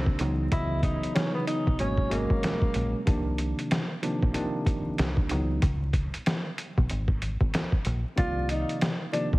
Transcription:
Already playing: C2 C3 D#3 F3 A#3 D4
0.06 kick
0.19 C#2 C#3 E3 F#3 B3 D#4, closed hi-hat
0.51 C#2 C#3 E3 F#3 B3 E4 D#5, kick, closed hi-hat
0.83 D#4, kick, closed hi-hat
1.03 closed hi-hat
1.14 C#3 E3 F#3 B3 C#4 D#4, snare, closed hi-hat
1.34 B3
1.47 D#4, closed hi-hat
1.67 B1, kick
1.79 G#1 B2 F#3 G#3 A#3 C#4, closed hi-hat
1.98 kick
2.09 B2 F#3 G#3 A#3 C#4, closed hi-hat
2.30 G#1, kick
2.43 snare, closed hi-hat
2.62 kick
2.74 A#1, closed hi-hat
3.05 C2 C3 D#3 F3 A#3 D4, kick, closed hi-hat
3.38 closed hi-hat
3.59 closed hi-hat
3.71 snare, closed hi-hat
4.02 C3 D#3 F3 A#3 D4, closed hi-hat
4.22 A#1, kick
4.34 C3 D#3 F3 A#3 D4, closed hi-hat
4.66 kick, closed hi-hat
4.98 C2, snare, closed hi-hat
5.17 kick
5.29 C#2 C#3 E3 F#3 B3 D#4, closed hi-hat
5.62 C#2, kick, closed hi-hat
5.93 kick, closed hi-hat
6.14 closed hi-hat
6.26 snare, closed hi-hat
6.58 closed hi-hat
6.78 B1, kick
6.90 G#1, closed hi-hat
7.08 kick
7.22 closed hi-hat
7.41 G#1, kick
7.54 snare, closed hi-hat
7.72 kick
7.85 A#1, closed hi-hat
8.16 C2 C3 D#3 F3 A#3 F4 D5, kick, closed hi-hat
8.49 D#4, closed hi-hat
8.69 closed hi-hat
8.81 snare, closed hi-hat
9.13 C3 D#3 F3 A#3 D4, closed hi-hat
9.33 A#1, kick

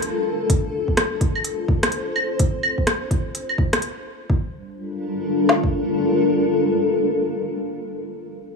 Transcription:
Already playing: G3 D4 F4 A4 A#4
0.02 closed hi-hat
0.50 kick, closed hi-hat
0.88 kick
0.97 cross-stick, closed hi-hat
1.21 kick, closed hi-hat
1.35 C5, claves
1.44 closed hi-hat
1.68 kick
1.83 cross-stick, closed hi-hat
1.92 closed hi-hat
2.16 claves
2.39 kick, closed hi-hat
2.63 claves
2.78 kick
2.87 cross-stick, closed hi-hat
3.11 kick, closed hi-hat
3.35 closed hi-hat
3.49 claves
3.58 kick
3.73 cross-stick, closed hi-hat
3.82 closed hi-hat
4.30 G3, kick
4.39 D4
4.45 F4
4.51 A4
4.59 A#4
5.49 snare
5.64 kick

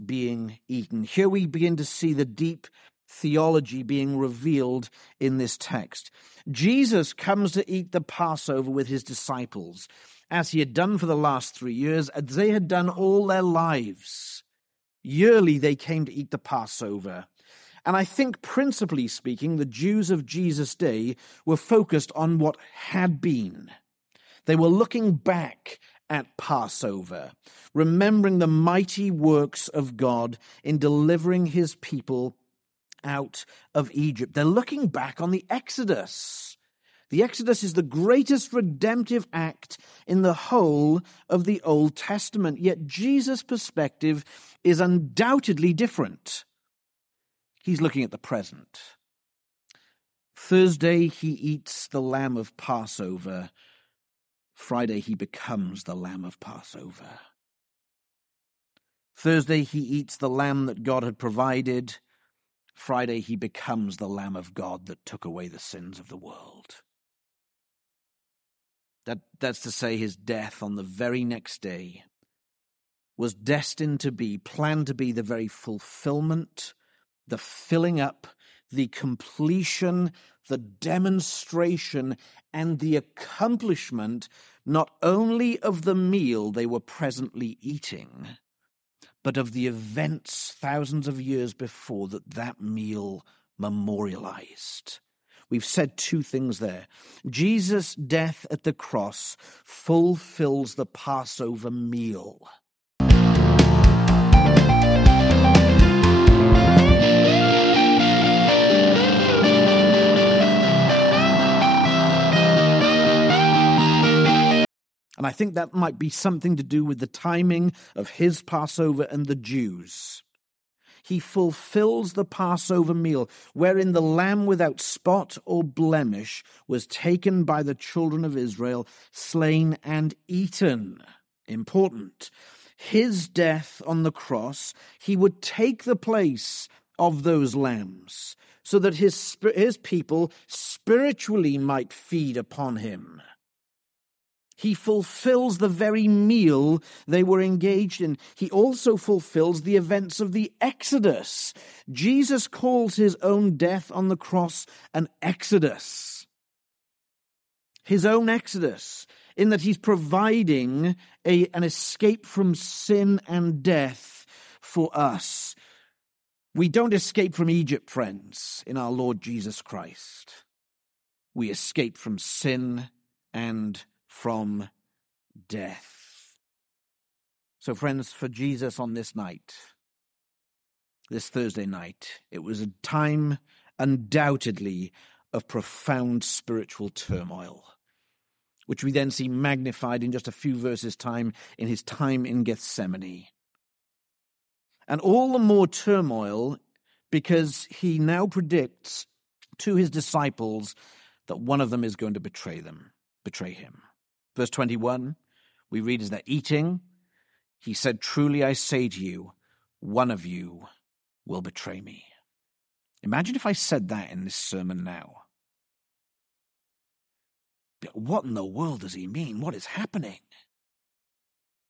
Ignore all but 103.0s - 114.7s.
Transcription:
Already playing: C2
103.09 A#1 A#2 F3, kick, ride
103.13 A#3
103.35 D2, ride
103.59 snare, ride
103.84 kick, ride
104.08 A#1, ride
104.33 D2 G5, kick, ride
104.44 D2 D5
104.57 C5, snare, ride
104.68 A#1 G5
104.82 D5, ride
104.96 C5
105.05 C2 C3 G3 G5, kick, ride
105.09 C4
105.19 D5, snare
105.30 E2 C5, ride
105.44 G5
105.55 D5, snare, ride
105.68 C5
105.79 F4, kick, ride
106.02 F2 C3, ride
106.06 F3
106.27 A2, kick, ride
106.40 A2
106.52 F5, kick
106.64 F2
106.77 D5, snare
106.88 floor tom
106.99 A#2 F3 A#3 D4 F4 A#4
107.24 A#3 D4 F4 A#4 F5
107.49 A#3 D4 F4 A#4
107.73 A#3 D4 F4 A#4 G5
107.97 A#2 F3 A#3 D4 F4 A#4 F5
108.21 A#3 D4 F4 A#4 F5
108.45 A#3 D4 F4 A#4 D5
108.70 G3 A3 D4 G4
108.93 G3 A3 D4 G4 C5
109.19 A3 D4 G4
109.42 G3 A3 D4 G4 D5
109.66 A3 D4 G4 D5
109.90 G3 A3 D4 G4
110.15 A3 D4 G4 D5
110.39 G3 A3 D4 G4 E5
110.62 E3 G3 C4 G4
110.67 C3
110.87 C3 E3 G3 C4 G4 D5
111.11 G3 C4 G4 E5
111.36 E3 G3 C4 G4
111.60 G3 C4 G4 G5
111.84 C3 E3 G3 C4 G4 E5
112.09 G3 C4 G4
112.32 E3 G3 C4 G4 D#5
112.57 D#3 A#3 D#4 G4
112.80 D#3 A#3 D#4 G4 D#5
113.04 A#3 D#4 G4
113.29 D#3 A#3 D#4 G4 G5
113.53 A#3 D#4 G4
113.77 D#3 A#3 D#4 G4 A#5
114.03 A#3 D#4 G4 A#4
114.26 D#3 A#3 D#4 G4 G5
114.51 D#5

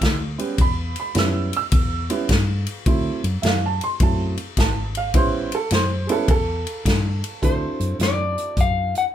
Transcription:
Already playing: E6
0.01 D2, kick, snare, ride
0.38 G3 B3 C#4 G4, ride
0.58 E2 B5, kick, ride
0.96 ride
1.00 B5
1.14 F#2 G3 B3 C#4 E4, snare, ride
1.19 E6
1.53 E6, ride
1.72 E2, kick, ride
2.10 G3 B3 C#4 E4, ride
2.29 G2, kick, snare, ride
2.67 ride
2.86 D2 F#3 A3 C4 E4, kick, ride
3.24 F#2, ride
3.42 F#2 E5, snare, ride
3.47 F5
3.66 A5
3.81 C6, ride
4.00 F#2 F#3 A3 C4 E4 A5, kick, ride
4.37 ride
4.57 G#1 A5, kick, snare, ride
4.95 F5, ride
5.14 A1 G3 B3 C#4 E4 C5, kick, ride
5.52 A4, ride
5.71 F#2 C5, snare, ride
6.07 G3 B3 C#4 E4 G#4, ride
6.12 A4
6.27 E2 G#4 A4, kick, ride
6.67 ride
6.85 G2, kick, snare, ride
7.24 ride
7.42 D2 F#3 C4 D4 E4 A4 C5, kick, closed hi-hat
7.80 F#2, closed hi-hat
7.99 F#2 D5, snare, closed hi-hat
8.38 closed hi-hat
8.57 F#2 F5, kick, closed hi-hat
8.95 F#5, closed hi-hat

